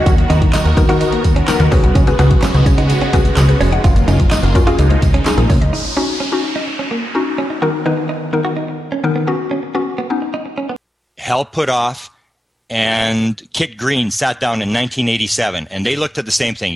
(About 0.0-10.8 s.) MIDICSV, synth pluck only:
0, 0, Header, 1, 2, 480
1, 0, Start_track
1, 0, Tempo, 472441
1, 65, Time_signature, 4, 2, 24, 8
1, 10936, End_track
2, 0, Start_track
2, 0, Title_t, "Synth pluck"
2, 0, Program_c, 0, 84
2, 782, Note_on_c, 0, 59, 91
2, 784, Note_on_c, 0, 63, 80
2, 786, Note_on_c, 0, 66, 78
2, 787, Note_on_c, 0, 70, 98
2, 854, Note_off_c, 0, 59, 0
2, 855, Note_off_c, 0, 63, 0
2, 856, Note_off_c, 0, 66, 0
2, 857, Note_off_c, 0, 70, 0
2, 903, Note_on_c, 0, 59, 92
2, 905, Note_on_c, 0, 63, 87
2, 906, Note_on_c, 0, 66, 88
2, 908, Note_on_c, 0, 70, 106
2, 1256, Note_off_c, 0, 59, 0
2, 1257, Note_off_c, 0, 63, 0
2, 1258, Note_off_c, 0, 66, 0
2, 1259, Note_off_c, 0, 70, 0
2, 1502, Note_on_c, 0, 59, 87
2, 1504, Note_on_c, 0, 63, 77
2, 1505, Note_on_c, 0, 66, 74
2, 1507, Note_on_c, 0, 70, 97
2, 1731, Note_off_c, 0, 66, 0
2, 1741, Note_on_c, 0, 61, 91
2, 1743, Note_off_c, 0, 59, 0
2, 1743, Note_on_c, 0, 66, 86
2, 1744, Note_off_c, 0, 63, 0
2, 1745, Note_on_c, 0, 68, 83
2, 1746, Note_off_c, 0, 70, 0
2, 1747, Note_on_c, 0, 71, 97
2, 2031, Note_off_c, 0, 61, 0
2, 2032, Note_off_c, 0, 66, 0
2, 2033, Note_off_c, 0, 68, 0
2, 2034, Note_off_c, 0, 71, 0
2, 2103, Note_on_c, 0, 61, 87
2, 2105, Note_on_c, 0, 66, 77
2, 2107, Note_on_c, 0, 68, 80
2, 2108, Note_on_c, 0, 71, 98
2, 2174, Note_off_c, 0, 61, 0
2, 2175, Note_off_c, 0, 66, 0
2, 2176, Note_off_c, 0, 68, 0
2, 2177, Note_off_c, 0, 71, 0
2, 2222, Note_on_c, 0, 61, 89
2, 2224, Note_on_c, 0, 66, 82
2, 2226, Note_on_c, 0, 68, 81
2, 2228, Note_on_c, 0, 71, 100
2, 2788, Note_off_c, 0, 61, 0
2, 2788, Note_off_c, 0, 66, 0
2, 2789, Note_off_c, 0, 68, 0
2, 2790, Note_off_c, 0, 71, 0
2, 3181, Note_on_c, 0, 61, 98
2, 3183, Note_on_c, 0, 66, 89
2, 3185, Note_on_c, 0, 68, 88
2, 3187, Note_on_c, 0, 71, 102
2, 3747, Note_off_c, 0, 61, 0
2, 3748, Note_off_c, 0, 66, 0
2, 3749, Note_off_c, 0, 68, 0
2, 3750, Note_off_c, 0, 71, 0
2, 4622, Note_on_c, 0, 61, 91
2, 4624, Note_on_c, 0, 65, 83
2, 4625, Note_on_c, 0, 66, 82
2, 4627, Note_on_c, 0, 70, 100
2, 4694, Note_off_c, 0, 61, 0
2, 4695, Note_off_c, 0, 65, 0
2, 4696, Note_off_c, 0, 66, 0
2, 4696, Note_off_c, 0, 70, 0
2, 4742, Note_on_c, 0, 61, 96
2, 4744, Note_on_c, 0, 65, 88
2, 4745, Note_on_c, 0, 66, 86
2, 4747, Note_on_c, 0, 68, 104
2, 4863, Note_off_c, 0, 61, 0
2, 4864, Note_off_c, 0, 65, 0
2, 4865, Note_off_c, 0, 66, 0
2, 4866, Note_off_c, 0, 68, 0
2, 5343, Note_on_c, 0, 61, 83
2, 5344, Note_on_c, 0, 63, 77
2, 5346, Note_on_c, 0, 65, 74
2, 5348, Note_on_c, 0, 68, 89
2, 5626, Note_off_c, 0, 61, 0
2, 5627, Note_off_c, 0, 63, 0
2, 5627, Note_off_c, 0, 65, 0
2, 5628, Note_off_c, 0, 68, 0
2, 6061, Note_on_c, 0, 61, 78
2, 6063, Note_on_c, 0, 63, 77
2, 6066, Note_on_c, 0, 66, 86
2, 6275, Note_off_c, 0, 61, 0
2, 6276, Note_off_c, 0, 63, 0
2, 6277, Note_off_c, 0, 66, 0
2, 6421, Note_on_c, 0, 61, 79
2, 6424, Note_on_c, 0, 63, 72
2, 6426, Note_on_c, 0, 66, 89
2, 6916, Note_off_c, 0, 61, 0
2, 6918, Note_off_c, 0, 63, 0
2, 6919, Note_off_c, 0, 66, 0
2, 7262, Note_on_c, 0, 61, 86
2, 7265, Note_on_c, 0, 63, 81
2, 7267, Note_on_c, 0, 66, 96
2, 7546, Note_off_c, 0, 61, 0
2, 7547, Note_off_c, 0, 63, 0
2, 7548, Note_off_c, 0, 66, 0
2, 7742, Note_on_c, 0, 51, 88
2, 7744, Note_on_c, 0, 59, 83
2, 7745, Note_on_c, 0, 63, 80
2, 7747, Note_on_c, 0, 70, 97
2, 7885, Note_off_c, 0, 51, 0
2, 7885, Note_off_c, 0, 59, 0
2, 7886, Note_off_c, 0, 63, 0
2, 7887, Note_off_c, 0, 70, 0
2, 7982, Note_on_c, 0, 51, 84
2, 7983, Note_on_c, 0, 59, 83
2, 7985, Note_on_c, 0, 63, 81
2, 7986, Note_on_c, 0, 71, 98
2, 8265, Note_off_c, 0, 51, 0
2, 8266, Note_off_c, 0, 59, 0
2, 8267, Note_off_c, 0, 63, 0
2, 8267, Note_off_c, 0, 71, 0
2, 8462, Note_on_c, 0, 51, 89
2, 8463, Note_on_c, 0, 59, 77
2, 8465, Note_on_c, 0, 63, 76
2, 8467, Note_on_c, 0, 70, 95
2, 8886, Note_off_c, 0, 51, 0
2, 8887, Note_off_c, 0, 59, 0
2, 8888, Note_off_c, 0, 63, 0
2, 8889, Note_off_c, 0, 70, 0
2, 9180, Note_on_c, 0, 51, 85
2, 9182, Note_on_c, 0, 59, 80
2, 9184, Note_on_c, 0, 63, 85
2, 9185, Note_on_c, 0, 70, 104
2, 9409, Note_off_c, 0, 59, 0
2, 9421, Note_on_c, 0, 59, 82
2, 9422, Note_off_c, 0, 51, 0
2, 9424, Note_on_c, 0, 61, 81
2, 9425, Note_off_c, 0, 63, 0
2, 9425, Note_off_c, 0, 70, 0
2, 9427, Note_on_c, 0, 66, 95
2, 9807, Note_off_c, 0, 59, 0
2, 9808, Note_off_c, 0, 61, 0
2, 9810, Note_off_c, 0, 66, 0
2, 9901, Note_on_c, 0, 59, 80
2, 9904, Note_on_c, 0, 61, 76
2, 9907, Note_on_c, 0, 66, 92
2, 10114, Note_off_c, 0, 59, 0
2, 10116, Note_off_c, 0, 61, 0
2, 10117, Note_off_c, 0, 66, 0
2, 10262, Note_on_c, 0, 59, 79
2, 10264, Note_on_c, 0, 61, 73
2, 10267, Note_on_c, 0, 63, 88
2, 10757, Note_off_c, 0, 59, 0
2, 10758, Note_off_c, 0, 61, 0
2, 10759, Note_off_c, 0, 63, 0
2, 10936, End_track
0, 0, End_of_file